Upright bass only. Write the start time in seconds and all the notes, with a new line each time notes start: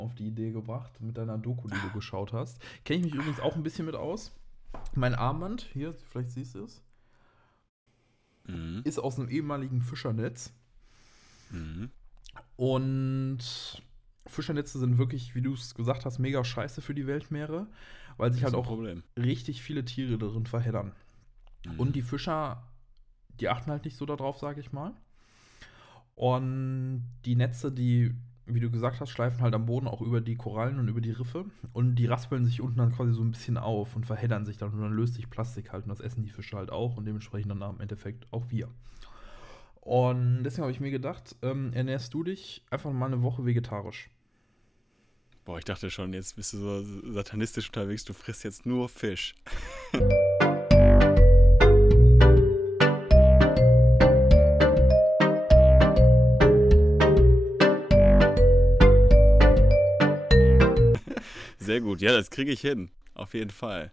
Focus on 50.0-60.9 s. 50.71 G1
51.17 F1
51.61 G1
51.91 B1
52.37 G1
53.11 C2
53.57 B1
54.01 C2
54.31 D2
54.77 C2
55.51 C2
55.97 B1
56.41 C2
56.71 D2
57.17 B1
57.91 G1
58.37 F1
58.81 G1
59.11 G#1
59.57 G1
60.31 C2
60.76 A#1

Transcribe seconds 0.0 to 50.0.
auf die Idee gebracht mit deiner Doku, die du geschaut hast. Kenne ich mich übrigens auch ein bisschen mit aus. Mein Armband, hier, vielleicht siehst du es, Mhm. ist aus einem ehemaligen Fischernetz. Mhm. Und Fischernetze sind wirklich, wie du es gesagt hast, mega scheiße für die Weltmeere, weil sich halt auch Problem. richtig viele Tiere darin verheddern. Mhm. Und die Fischer, die achten halt nicht so darauf, sage ich mal. Und die Netze, die, wie du gesagt hast, schleifen halt am Boden auch über die Korallen und über die Riffe. Und die raspeln sich unten dann quasi so ein bisschen auf und verheddern sich dann. Und dann löst sich Plastik halt. Und das essen die Fische halt auch. Und dementsprechend dann im Endeffekt auch wir. Und deswegen habe ich mir gedacht, ähm, ernährst du dich einfach mal eine Woche vegetarisch. Boah, ich dachte schon, jetzt bist du so satanistisch unterwegs, du frisst jetzt nur Fisch.